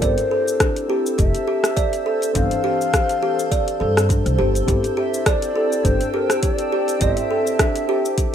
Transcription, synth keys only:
0.00 C4 E4 G4 A4
0.88 C4 E4 G4
0.92 A4
2.33 E3 C4 G4
2.37 C5
3.21 E3 C4 G4 A4
4.66 C4 E4 G4
4.70 A4
5.53 C4 E4 G4 A4
7.00 C4 E4 G4 C5
7.87 C4 E4 G4
7.91 A4

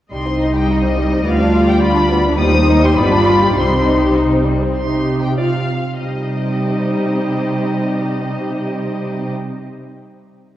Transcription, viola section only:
0.11 G3 D#4
1.26 F4
2.40 G3 D#4
2.99 F4
3.58 D#4
4.78 D#4 G4
5.38 F4
6.02 G3 D#4

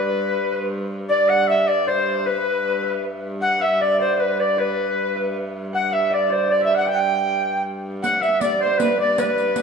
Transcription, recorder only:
Already playing: B4
1.08 D5
1.29 F#5
1.49 E5
1.68 D5
1.88 C5
2.26 B4
3.41 F#5
3.61 E5
3.81 D5
4.00 C5
4.20 B4
4.40 D5
4.60 B4
5.74 F#5
5.93 E5
6.13 D5
6.32 C5
6.51 D5
6.64 E5
6.77 F#5
6.89 G5
8.02 F#5
8.22 E5
8.41 D5
8.62 C5
8.80 B4
8.99 D5
9.18 B4

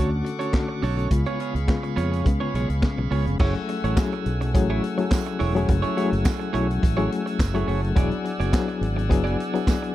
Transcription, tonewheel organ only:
Already playing: A4 F#5 C#6 D6
1.11 G#4 F5 B5
3.40 A3 F#5 G#5 E6
7.96 D5

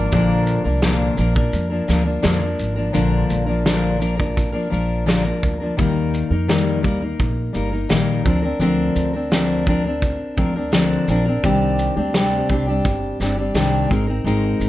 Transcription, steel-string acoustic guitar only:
Already playing: F3 A#3 D4 A#4
0.12 A#2 D3 F3 A#3 D4 A#4
0.64 F3 A#3 D4 A#4
0.82 A#2 D3 F3 A#3 D4 A#4
1.17 F3 A#3 D4 A#4
1.35 F3 A#3 D4 A#4
1.70 F3 A#3 D4 A#4
1.88 F3 A#3 D4 A#4
2.04 F3 A#3 D4 A#4
2.22 A#2 D3 F3 A#3 D4 A#4
2.39 F3 A#3 D4 A#4
2.76 F3 A#3 D4 A#4
2.93 A#2 D3 F3 A#3 D4 A#4
3.46 F3 A#3 D4 A#4
3.65 A#2 D3 F3 A#3 D4 A#4
3.99 F3 A#3 D4 A#4
4.17 F3 A#3 D4 A#4
4.52 F3 A#3 D4 A#4
4.70 F3 A#3 D4 A#4
5.06 A#2 D3 F3 A#3 D4 A#4
5.25 F3 A#3 D4 A#4
5.60 F3 A#3 D4 A#4
5.77 D#3 G3 A#3 D#4 A#4
6.31 A#3 D#4 A#4
6.48 D#3 G3 A#3 D#4 A#4
6.82 G3 A#3 D#4 A#4
7.01 A#3 D#4 A#4
7.53 G3 A#3 D#4 A#4
7.72 A#3 D#4 A#4
7.89 D#3 G3 A#3 D#4 A#4
8.25 F3 C4 D4 A#4
8.42 C4 D4 A#4
8.59 D3 F3 C4 D4 A#4
9.13 C4 D4 A#4
9.32 D3 F3 C4 D4 A#4
9.67 F3 C4 D4 A#4
9.85 C4 D4 A#4
10.37 F3 C4 D4 A#4
10.56 C4 D4 A#4
10.72 D3 F3 C4 D4 A#4
11.08 F3 C4 D4 A#4
11.25 C4 D4 A#4
11.43 C3 D#3 G3 C4 D4 G4
11.96 G3 C4 D4 G4
12.15 C3 G3 C4 D4 G4
12.50 G3 C4 D4 G4
12.68 G3 C4 D4 G4
13.20 G3 C4 D4 G4
13.37 G3 C4 D4 G4
13.54 C3 D#3 G3 C4 D4 G4
13.89 G#3 C4 D#4 A#4
14.07 C4 D#4 A#4
14.25 G#3 C4 D#4 A#4

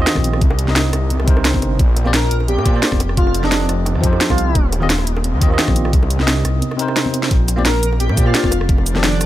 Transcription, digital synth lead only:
2.14 A#4
2.48 G4
3.17 F4
3.44 D4
4.30 F4
7.65 A#4
8.00 G4
8.26 F4
9.04 D4

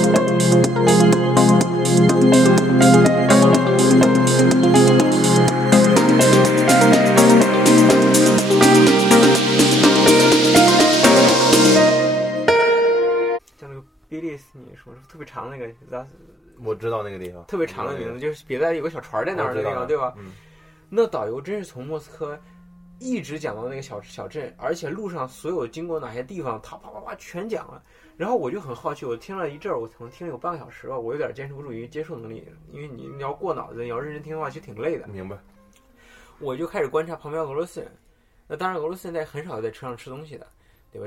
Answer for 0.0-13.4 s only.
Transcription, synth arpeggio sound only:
0.04 F4
0.16 C#5
0.28 F4
0.52 F4
0.64 F4
0.76 A#4
0.88 F4
1.00 F4
1.12 C5
2.09 G#4
2.21 C4
2.33 C4
2.46 G4
2.58 C4
2.70 C4
2.82 C4
2.94 G#4
3.06 C4
3.18 C4
3.30 C4
3.42 G#4
3.54 C4
3.67 G4
3.79 C4
3.91 C4
4.03 A#4
4.15 C4
4.39 C4
4.51 C4
4.63 F4
4.75 C4
4.88 C4
5.00 D#4
5.96 A#4
6.09 D#4
6.21 D#4
6.33 G4
6.45 D#4
6.57 D#4
6.69 D#4
6.81 A#4
7.05 D#4
7.17 D#4
7.30 A#4
7.41 D#4
7.54 G4
7.66 D#4
7.78 D#4
7.90 C5
8.02 D#4
8.26 D#4
8.38 D#4
8.50 G4
8.62 D#4
8.75 D#4
8.87 A#4
9.83 C5
9.95 D#4
10.08 D#4
10.20 A#4
10.32 D#4
10.44 D#4
10.56 D#4
10.68 C5
10.80 D#4
10.92 D#4
11.04 D#4
11.16 C5
11.29 D#4
11.41 A#4
11.53 D#4
11.65 D#4

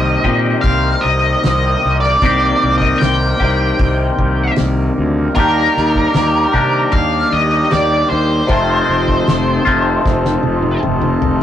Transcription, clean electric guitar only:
Already playing: C3 D#3 A#3 C4 G4
0.24 C3 D#3 A#3 C4 G4
2.23 C3 D#3 A#3 C4 G4
3.40 C3 D#3 A#3 C4 G4
5.36 D#3 A#3 D4 G4
6.53 D#3 A#3 D4 G4
8.47 F2 C3 D#3 A3 C4 F4
9.65 F2 C3 D#3 A3 C4 F4

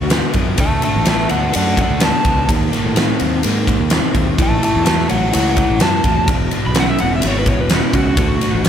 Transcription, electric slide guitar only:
Already playing: F#4
0.60 E5 A5
0.84 E5 A5
1.09 E5 A5
1.30 D5 F#5
1.55 D5 F#5
1.81 D5 F#5
2.04 A5
4.42 E5 A5
4.64 E5 A5
4.85 E5 A5
5.10 C#5 F#5
5.34 C#5 F#5
5.57 C#5 F#5
5.82 A5
6.66 B5
6.80 F#5
6.89 E5
7.00 F#5
7.16 E5
7.27 C#5
7.39 B4
7.49 C#5
7.61 B4
7.74 F#4
7.85 E4
7.95 F#4
8.18 F#4

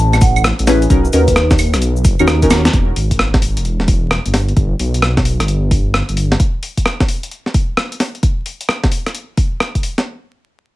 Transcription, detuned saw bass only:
Already playing: A1
0.59 A1
0.90 B1
1.13 D#2
1.74 B1
2.05 F#1
2.19 D#2
2.50 D#2
2.73 E1
2.96 G#1
3.57 E1
4.26 G1
4.57 G1
4.79 B1
5.40 G1
6.09 G1

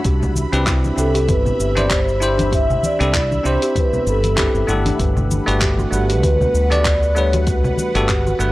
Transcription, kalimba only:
0.05 G4
0.67 E4
0.84 D4
1.14 G4
1.45 B3
1.90 G4
2.21 E4
2.38 D4
2.51 G4
3.14 E4
3.31 D4
3.62 G4
3.93 B3
4.37 G4
4.68 E4
4.86 D4
5.00 B4
5.62 G4
5.79 F#4
6.10 B4
6.41 B3
6.85 B4
7.17 G4
7.33 F#4
7.48 B4
8.09 G4
8.27 F#4

